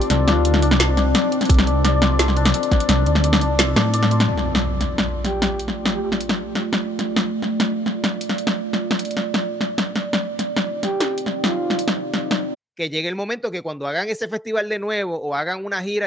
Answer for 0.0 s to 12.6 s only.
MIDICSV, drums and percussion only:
0, 0, Header, 1, 2, 480
1, 0, Start_track
1, 0, Tempo, 348837
1, 136, Time_signature, 4, 2, 24, 8
1, 17272, End_track
2, 0, Start_track
2, 0, Title_t, "Drums"
2, 21, Note_on_c, 9, 46, 64
2, 138, Note_on_c, 9, 40, 52
2, 138, Note_on_c, 9, 42, 76
2, 159, Note_off_c, 9, 46, 0
2, 276, Note_off_c, 9, 40, 0
2, 276, Note_off_c, 9, 42, 0
2, 380, Note_on_c, 9, 40, 76
2, 380, Note_on_c, 9, 42, 35
2, 517, Note_off_c, 9, 40, 0
2, 517, Note_off_c, 9, 42, 0
2, 619, Note_on_c, 9, 42, 64
2, 741, Note_on_c, 9, 40, 52
2, 757, Note_off_c, 9, 42, 0
2, 859, Note_on_c, 9, 46, 68
2, 879, Note_off_c, 9, 40, 0
2, 981, Note_on_c, 9, 40, 82
2, 996, Note_off_c, 9, 46, 0
2, 1100, Note_on_c, 9, 38, 113
2, 1100, Note_on_c, 9, 42, 78
2, 1119, Note_off_c, 9, 40, 0
2, 1237, Note_off_c, 9, 38, 0
2, 1237, Note_off_c, 9, 42, 0
2, 1338, Note_on_c, 9, 40, 54
2, 1338, Note_on_c, 9, 42, 38
2, 1476, Note_off_c, 9, 40, 0
2, 1476, Note_off_c, 9, 42, 0
2, 1579, Note_on_c, 9, 40, 76
2, 1579, Note_on_c, 9, 42, 60
2, 1717, Note_off_c, 9, 40, 0
2, 1717, Note_off_c, 9, 42, 0
2, 1818, Note_on_c, 9, 42, 38
2, 1941, Note_on_c, 9, 40, 54
2, 1941, Note_on_c, 9, 46, 67
2, 1956, Note_off_c, 9, 42, 0
2, 2000, Note_off_c, 9, 46, 0
2, 2000, Note_on_c, 9, 46, 52
2, 2057, Note_on_c, 9, 36, 117
2, 2061, Note_off_c, 9, 46, 0
2, 2061, Note_on_c, 9, 42, 78
2, 2061, Note_on_c, 9, 46, 46
2, 2078, Note_off_c, 9, 40, 0
2, 2123, Note_off_c, 9, 46, 0
2, 2123, Note_on_c, 9, 46, 36
2, 2182, Note_on_c, 9, 40, 85
2, 2194, Note_off_c, 9, 36, 0
2, 2198, Note_off_c, 9, 42, 0
2, 2260, Note_off_c, 9, 46, 0
2, 2300, Note_on_c, 9, 42, 36
2, 2320, Note_off_c, 9, 40, 0
2, 2437, Note_off_c, 9, 42, 0
2, 2540, Note_on_c, 9, 40, 57
2, 2540, Note_on_c, 9, 42, 67
2, 2677, Note_off_c, 9, 40, 0
2, 2677, Note_off_c, 9, 42, 0
2, 2777, Note_on_c, 9, 40, 81
2, 2777, Note_on_c, 9, 46, 69
2, 2914, Note_off_c, 9, 40, 0
2, 2914, Note_off_c, 9, 46, 0
2, 3018, Note_on_c, 9, 38, 113
2, 3018, Note_on_c, 9, 42, 79
2, 3141, Note_on_c, 9, 40, 55
2, 3156, Note_off_c, 9, 38, 0
2, 3156, Note_off_c, 9, 42, 0
2, 3255, Note_on_c, 9, 42, 37
2, 3278, Note_off_c, 9, 40, 0
2, 3378, Note_on_c, 9, 40, 84
2, 3378, Note_on_c, 9, 46, 71
2, 3393, Note_off_c, 9, 42, 0
2, 3496, Note_on_c, 9, 42, 64
2, 3515, Note_off_c, 9, 40, 0
2, 3515, Note_off_c, 9, 46, 0
2, 3620, Note_on_c, 9, 46, 69
2, 3634, Note_off_c, 9, 42, 0
2, 3735, Note_on_c, 9, 36, 59
2, 3737, Note_on_c, 9, 40, 56
2, 3737, Note_on_c, 9, 42, 37
2, 3757, Note_off_c, 9, 46, 0
2, 3858, Note_on_c, 9, 46, 72
2, 3873, Note_off_c, 9, 36, 0
2, 3875, Note_off_c, 9, 40, 0
2, 3875, Note_off_c, 9, 42, 0
2, 3975, Note_on_c, 9, 40, 84
2, 3975, Note_on_c, 9, 42, 80
2, 3995, Note_off_c, 9, 46, 0
2, 4112, Note_off_c, 9, 40, 0
2, 4112, Note_off_c, 9, 42, 0
2, 4216, Note_on_c, 9, 42, 37
2, 4339, Note_on_c, 9, 40, 57
2, 4354, Note_off_c, 9, 42, 0
2, 4457, Note_on_c, 9, 42, 68
2, 4477, Note_off_c, 9, 40, 0
2, 4580, Note_on_c, 9, 40, 85
2, 4594, Note_off_c, 9, 42, 0
2, 4698, Note_on_c, 9, 46, 67
2, 4717, Note_off_c, 9, 40, 0
2, 4835, Note_off_c, 9, 46, 0
2, 4939, Note_on_c, 9, 38, 117
2, 4939, Note_on_c, 9, 40, 57
2, 4939, Note_on_c, 9, 42, 79
2, 5076, Note_off_c, 9, 38, 0
2, 5076, Note_off_c, 9, 40, 0
2, 5076, Note_off_c, 9, 42, 0
2, 5179, Note_on_c, 9, 38, 60
2, 5179, Note_on_c, 9, 40, 89
2, 5179, Note_on_c, 9, 42, 37
2, 5317, Note_off_c, 9, 38, 0
2, 5317, Note_off_c, 9, 40, 0
2, 5317, Note_off_c, 9, 42, 0
2, 5417, Note_on_c, 9, 42, 67
2, 5540, Note_on_c, 9, 40, 57
2, 5554, Note_off_c, 9, 42, 0
2, 5659, Note_on_c, 9, 42, 39
2, 5678, Note_off_c, 9, 40, 0
2, 5781, Note_on_c, 9, 40, 82
2, 5781, Note_on_c, 9, 46, 69
2, 5797, Note_off_c, 9, 42, 0
2, 5919, Note_off_c, 9, 40, 0
2, 5919, Note_off_c, 9, 46, 0
2, 6021, Note_on_c, 9, 40, 47
2, 6158, Note_off_c, 9, 40, 0
2, 6259, Note_on_c, 9, 40, 76
2, 6396, Note_off_c, 9, 40, 0
2, 6614, Note_on_c, 9, 40, 47
2, 6614, Note_on_c, 9, 46, 58
2, 6751, Note_off_c, 9, 40, 0
2, 6751, Note_off_c, 9, 46, 0
2, 6856, Note_on_c, 9, 40, 76
2, 6993, Note_off_c, 9, 40, 0
2, 7218, Note_on_c, 9, 40, 51
2, 7218, Note_on_c, 9, 46, 60
2, 7355, Note_off_c, 9, 40, 0
2, 7355, Note_off_c, 9, 46, 0
2, 7457, Note_on_c, 9, 40, 78
2, 7457, Note_on_c, 9, 46, 61
2, 7595, Note_off_c, 9, 40, 0
2, 7595, Note_off_c, 9, 46, 0
2, 7698, Note_on_c, 9, 46, 59
2, 7816, Note_on_c, 9, 40, 49
2, 7836, Note_off_c, 9, 46, 0
2, 7954, Note_off_c, 9, 40, 0
2, 8056, Note_on_c, 9, 40, 70
2, 8194, Note_off_c, 9, 40, 0
2, 8420, Note_on_c, 9, 40, 49
2, 8539, Note_on_c, 9, 46, 55
2, 8558, Note_off_c, 9, 40, 0
2, 8660, Note_on_c, 9, 40, 69
2, 8676, Note_off_c, 9, 46, 0
2, 8797, Note_off_c, 9, 40, 0
2, 9018, Note_on_c, 9, 40, 50
2, 9156, Note_off_c, 9, 40, 0
2, 9257, Note_on_c, 9, 40, 70
2, 9394, Note_off_c, 9, 40, 0
2, 9618, Note_on_c, 9, 40, 47
2, 9618, Note_on_c, 9, 46, 56
2, 9756, Note_off_c, 9, 40, 0
2, 9756, Note_off_c, 9, 46, 0
2, 9858, Note_on_c, 9, 40, 69
2, 9996, Note_off_c, 9, 40, 0
2, 10216, Note_on_c, 9, 40, 47
2, 10354, Note_off_c, 9, 40, 0
2, 10456, Note_on_c, 9, 40, 69
2, 10456, Note_on_c, 9, 46, 58
2, 10593, Note_off_c, 9, 40, 0
2, 10593, Note_off_c, 9, 46, 0
2, 10817, Note_on_c, 9, 40, 47
2, 10955, Note_off_c, 9, 40, 0
2, 11059, Note_on_c, 9, 40, 68
2, 11059, Note_on_c, 9, 46, 59
2, 11197, Note_off_c, 9, 40, 0
2, 11197, Note_off_c, 9, 46, 0
2, 11298, Note_on_c, 9, 46, 58
2, 11414, Note_on_c, 9, 40, 48
2, 11435, Note_off_c, 9, 46, 0
2, 11535, Note_on_c, 9, 46, 55
2, 11551, Note_off_c, 9, 40, 0
2, 11654, Note_on_c, 9, 40, 70
2, 11672, Note_off_c, 9, 46, 0
2, 11792, Note_off_c, 9, 40, 0
2, 12017, Note_on_c, 9, 40, 46
2, 12154, Note_off_c, 9, 40, 0
2, 12256, Note_on_c, 9, 40, 67
2, 12374, Note_on_c, 9, 46, 57
2, 12394, Note_off_c, 9, 40, 0
2, 12453, Note_off_c, 9, 46, 0
2, 12453, Note_on_c, 9, 46, 45
2, 12532, Note_off_c, 9, 46, 0
2, 12532, Note_on_c, 9, 46, 36
2, 12614, Note_on_c, 9, 40, 44
2, 12670, Note_off_c, 9, 46, 0
2, 12751, Note_off_c, 9, 40, 0
2, 12854, Note_on_c, 9, 40, 67
2, 12992, Note_off_c, 9, 40, 0
2, 13219, Note_on_c, 9, 40, 46
2, 13357, Note_off_c, 9, 40, 0
2, 13458, Note_on_c, 9, 40, 66
2, 13458, Note_on_c, 9, 46, 56
2, 13595, Note_off_c, 9, 40, 0
2, 13595, Note_off_c, 9, 46, 0
2, 13699, Note_on_c, 9, 40, 46
2, 13837, Note_off_c, 9, 40, 0
2, 13941, Note_on_c, 9, 40, 69
2, 14079, Note_off_c, 9, 40, 0
2, 14298, Note_on_c, 9, 40, 46
2, 14298, Note_on_c, 9, 46, 60
2, 14435, Note_off_c, 9, 40, 0
2, 14435, Note_off_c, 9, 46, 0
2, 14538, Note_on_c, 9, 40, 67
2, 14675, Note_off_c, 9, 40, 0
2, 14903, Note_on_c, 9, 40, 49
2, 14903, Note_on_c, 9, 46, 60
2, 15041, Note_off_c, 9, 40, 0
2, 15041, Note_off_c, 9, 46, 0
2, 15142, Note_on_c, 9, 40, 68
2, 15142, Note_on_c, 9, 46, 61
2, 15280, Note_off_c, 9, 40, 0
2, 15280, Note_off_c, 9, 46, 0
2, 15380, Note_on_c, 9, 46, 59
2, 15498, Note_on_c, 9, 40, 49
2, 15517, Note_off_c, 9, 46, 0
2, 15636, Note_off_c, 9, 40, 0
2, 15739, Note_on_c, 9, 40, 72
2, 15876, Note_off_c, 9, 40, 0
2, 16102, Note_on_c, 9, 40, 49
2, 16220, Note_on_c, 9, 46, 59
2, 16239, Note_off_c, 9, 40, 0
2, 16342, Note_on_c, 9, 40, 69
2, 16358, Note_off_c, 9, 46, 0
2, 16479, Note_off_c, 9, 40, 0
2, 16699, Note_on_c, 9, 40, 49
2, 16837, Note_off_c, 9, 40, 0
2, 16937, Note_on_c, 9, 40, 70
2, 17075, Note_off_c, 9, 40, 0
2, 17272, End_track
0, 0, End_of_file